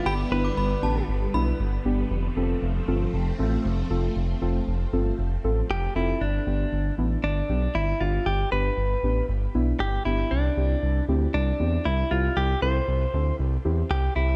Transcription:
X:1
M:4/4
L:1/16
Q:1/4=117
K:Gmix
V:1 name="Synth bell"
b2 z d' b2 a z3 b z4 z | z16 | z16 | z16 |
z16 | z16 | z16 |]
V:2 name="Clean electric guitar"
G2 B6 z8 | z16 | z12 G2 E2 | D6 z2 D4 E2 F2 |
G2 B6 z4 G2 E2 | D6 z2 D4 E2 F2 | G2 c6 z4 G2 E2 |]
V:3 name="Synth keys"
z2 [B,DE]2 z2 [B,DG]2 z2 [B,DE]2 z2 [B,DG]2 | z2 [CFA]2 z2 [CFA]2 z2 [CFA]2 z2 [CFA]2 | z2 [CFA]2 z2 [CFA]2 z2 [CFA]2 z2 [CFA]2 | z2 [B,DG]2 z2 [B,DE]2 z2 [B,DG]2 z2 [B,DG]2 |
z2 [B,DG]2 z2 [B,DG]2 z2 [B,DE]2 z2 [B,DG]2 | z2 [CEG]2 z2 [CEG]2 z2 [CEG]2 z2 [CEG]2 | z2 [CEA]2 z2 [CEA]2 z2 [CEG]2 z2 [CEG]2 |]
V:4 name="String machine" clef=bass
[D,G,B,]16 | [F,A,C]16- | [F,A,C]16 | z16 |
z16 | z16 | z16 |]
V:5 name="Analog synth bass" clef=bass
G,,,2 G,,,2 G,,,2 A,,,2 G,,,2 B,,,2 G,,,2 G,,,2 | F,,,2 F,,,2 F,,,2 G,,,2 F,,,2 A,,,2 F,,,2 F,,,2 | F,,,2 F,,,2 F,,,2 G,,,2 F,,,2 A,,,2 F,,,2 F,,,2 | G,,,2 G,,,2 G,,,2 A,,,2 G,,,2 B,,,2 G,,,2 G,,,2 |
G,,,2 G,,,2 G,,,2 A,,,2 G,,,2 B,,,2 G,,,2 G,,,2 | C,,2 C,,2 C,,2 D,,2 C,,2 E,,2 C,,2 C,,2 | C,,2 C,,2 C,,2 D,,2 C,,2 E,,2 C,,2 C,,2 |]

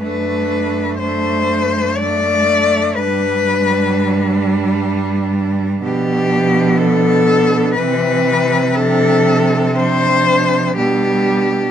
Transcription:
X:1
M:3/4
L:1/8
Q:1/4=61
K:G
V:1 name="Cello"
B2 c2 d2 | B4 z2 | [K:Gmix] G2 A2 B2 | A2 c2 G2 |]
V:2 name="Cello"
D2 D2 D2 | D6 | [K:Gmix] D4 C2 | D2 D2 D2 |]
V:3 name="Cello" clef=bass
A,2 A,2 A,2 | G,6 | [K:Gmix] F,4 E,2 | F,2 F,2 G,2 |]
V:4 name="Cello" clef=bass
F,,6 | G,,6 | [K:Gmix] B,,4 C,2- | C,4 B,,2 |]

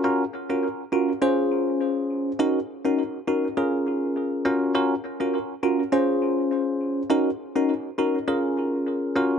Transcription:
X:1
M:4/4
L:1/16
Q:"Swing 16ths" 1/4=102
K:Ebdor
V:1 name="Tine electric piano"
[DFGB] z2 [DFGB] z2 [DFGB] z [DFAc]6- [DFAc] z | [DEGB] z2 [DEGB] z2 [DEGB] z [DFAB]6 [DFGB]2 | [DFGB] z2 [DFGB] z2 [DFGB] z [DFAc]6- [DFAc] z | [DEGB] z2 [DEGB] z2 [DEGB] z [DFAB]6 [DFGB]2 |]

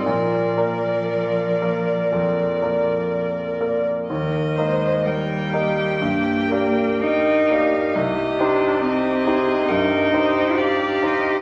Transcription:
X:1
M:4/4
L:1/8
Q:1/4=63
K:Bbmix
V:1 name="Violin"
d8 | e2 g4 g f | e2 e2 g2 f2 |]
V:2 name="Viola"
B8 | B c B G G B B2 | G2 G A B c d e |]
V:3 name="Grand piano"
B,, [B,Bd]2 [B,Bd] F,, [B,Bd]2 [B,Bd] | E,, [B,Be]2 [B,Be] G,, [B,Gd]2 [B,Gd] | C,, [EGc]2 [EGc] G,, [EGc]2 [EGc] |]
V:4 name="Cello"
F,6 z2 | z A, G,2 B,2 E2 | z D C2 E2 G2 |]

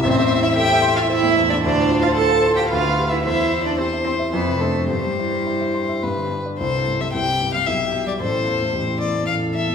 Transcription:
X:1
M:3/4
L:1/16
Q:1/4=111
K:C
V:1 name="Violin"
e12 | c8 B4 | c4 c4 c4 | c8 B2 z2 |
c3 e g3 f e3 d | c6 d2 f2 e2 |]
V:2 name="Violin"
c3 e g3 f e3 d | d3 f a3 g f3 e | e3 d c2 c2 B2 A2 | G8- G2 z2 |
A4 G4 G4 | A2 A2 G2 A6 |]
V:3 name="Cello"
C3 E G3 F E3 D | D3 F A3 G F3 E | E3 D C2 C2 B,2 A,2 | G,8- G,2 z2 |
z4 E4 G4 | A2 F2 E4 A4 |]
V:4 name="Grand piano"
A,,, E,, E c A e c' e c A, E,, A, | D,, A,, F c A f c' f D,, D, G B | E,, E, E c G e c' e F,, C, D c | G,, G, E c E e c' e G,, D, D d |
C,, E G,, G, C,, E G,, G, B,,, G B,, G, | A,,, E E,, A, A,,, E E,, A, A,,, E E,, A, |]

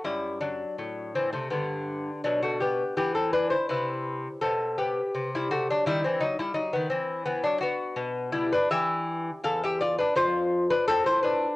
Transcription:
X:1
M:4/4
L:1/16
Q:1/4=83
K:Em
V:1 name="Lute"
[G,E]2 [F,D]4 [E,C] [C,A,] [D,B,]4 [F,D] [A,F] [B,G]2 | [B,G] [CA] [DB] [Ec] [EB]4 [CA]2 [B,G]3 [G,E] [A,F] [F,D] | [G,E] [E,C] [_G,_E] [=G,=E] [_G,_E] [_E,B,] [=E,C]2 [E,B,] [F,D] [B,F]4 [=G,=E] [DB] | [K:Ephr] [Ge]4 [Af] [Ge] [Fd] [DB] [Fc]3 [DB] [CA] [Ec] [DB]2 |]
V:2 name="Lute" clef=bass
F,,4 A,,4 G,,4 B,,4 | E,4 C,4 B,,4 C,4 | _E,4 z8 B,,4 | [K:Ephr] E,4 E,,4 F,,4 A,,4 |]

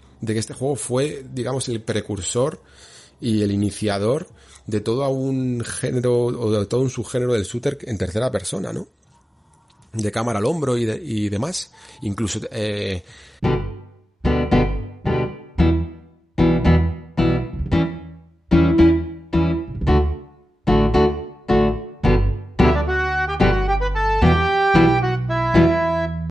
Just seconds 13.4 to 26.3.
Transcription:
X:1
M:4/4
L:1/16
Q:1/4=112
K:G
V:1 name="Bandoneon"
z16 | z16 | z16 | z16 |
z4 [Ee] [Dd] [Ff]3 [Gg] [Ff]2 [Gg] [Bb] [Aa]2 | [Gg]6 [Ff]2 [Ee]6 z2 |]
V:2 name="Nylon-string guitar" clef=bass
[B,,D,G,B,G]2 z4 [B,,D,G,B,G]2 [B,,D,G,B,G]2 z2 [B,,D,G,B,G]2 z2 | [B,,E,G,B,E]2 z4 [B,,E,G,B,E]2 [B,,E,G,B,E]2 z2 [B,,E,G,B,E]2 z2 | [E,G,^CE]2 z4 [E,G,CE]2 [E,G,CE]2 z2 [E,G,CE]2 z2 | [D,A,DF]2 z4 [D,A,DF]2 [D,A,DF]2 z2 [D,A,DF]2 z2 |
[B,,D,G,B,G]2 z2 [B,,D,G,B,G]2 z4 [B,,D,G,B,G]2 z4 | [B,,E,G,B,E]2 z2 [B,,E,G,B,E]2 z4 [B,,E,G,B,E]2 z4 |]
V:3 name="Upright bass" clef=bass
G,,,3/2 z4 z/2 D,,3/2 z/2 G,,,3/2 z2 z/2 D,,3/2 z2 z/2 | E,,3/2 z4 z/2 B,,,3/2 z/2 E,,3/2 z2 z/2 B,,,3/2 z ^C,,/2 D,,/2 _E,,/2 | E,,3/2 z4 z/2 E,,3/2 z/2 E,,3/2 z2 z/2 E,,3/2 z B,,,/2 C,,/2 ^C,,/2 | D,,3/2 z4 z/2 A,,,3/2 z/2 D,,3/2 z2 z/2 A,,,3/2 z2 z/2 |
G,,,3/2 z2 z/2 D,,4- D,,3/2 z/2 G,,,4- G,,,3/2 z/2 | E,,3/2 z2 z/2 B,,,4- B,,,3/2 z/2 E,,4- E,,3/2 z/2 |]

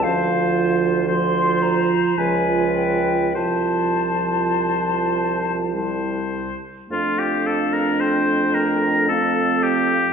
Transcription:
X:1
M:3/4
L:1/16
Q:1/4=54
K:F
V:1 name="Flute"
f3 z c'2 b2 _a2 g2 | a8- a2 z2 | f4 g4 f4 |]
V:2 name="Oboe"
c4 c4 _c4 | c8 c2 z2 | F G A B c2 B2 A2 G2 |]
V:3 name="Clarinet"
F4 F4 F4 | F8 E2 z2 | D8 C4 |]
V:4 name="French horn" clef=bass
F,4 F,4 F,4 | F,8 G,2 z2 | A,12 |]
V:5 name="Bassoon" clef=bass
D,,8 _D,,4 | C,,8- C,,2 z2 | F,,12 |]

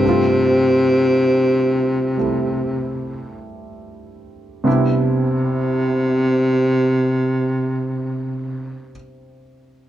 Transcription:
X:1
M:4/4
L:1/8
Q:"Swing" 1/4=46
K:C
V:1 name="Grand piano"
[G,,G,A,CF]4 [G,A,E]4 | [C,G,B,DE]8 |]
V:2 name="Baritone saxophone" clef=bass
C,6 z2 | C,8 |]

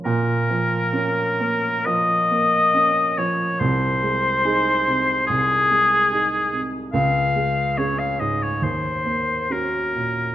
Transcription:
X:1
M:4/4
L:1/16
Q:1/4=70
K:Bbm
V:1 name="Oboe"
B8 e6 d2 | c8 A6- A z | f4 d f e d c4 B4 |]
V:2 name="Grand piano"
B,,2 F,2 [DB]2 B,2 F,2 B,2 [DB]2 F,2 | C,,2 A,2 [EA]2 C,2 C,,2 A,2 [EA]2 C,2 | D,,2 A,2 [DA]2 A,,2 E,,2 B,2 [DG]2 B,,2 |]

